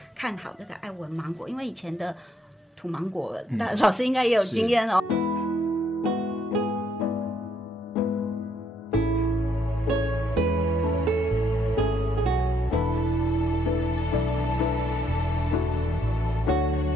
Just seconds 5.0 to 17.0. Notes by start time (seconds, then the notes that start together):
Already playing: F#3 B3 D4 F#4 A4 B4
5.09 E2 E3 G#3 B3 E4 B4
6.03 G#3 B3 E4 F#4 B4
6.51 G#3 B3 E4 G#4 B4
7.00 G#3 B3 E4 D5
7.95 G#3 B3 E4 B4
8.93 A1 A2 E3 C#4 E4 G#4 A4
9.87 C#4 E4 G#4 A4 C#5
10.36 E2 G#3 C#4 E4 G#4 B4
10.83 A3 C#4 E4 A4
11.07 A4
11.31 A1
11.77 G#1 A3 C#4 E4 G#4
12.17 G#4
12.25 B1 F#4
12.71 E1 E3 A3 D4 E4 A4 B4
13.65 A3 D4 E4 B4
14.12 B1 A3 D4 E4 D5
14.59 A3 D4 E4 B4
15.07 E1
15.52 A3 D4 E4 F#4
16.01 A1
16.47 D2 D3 F#3 A3 D4 F#4 C#5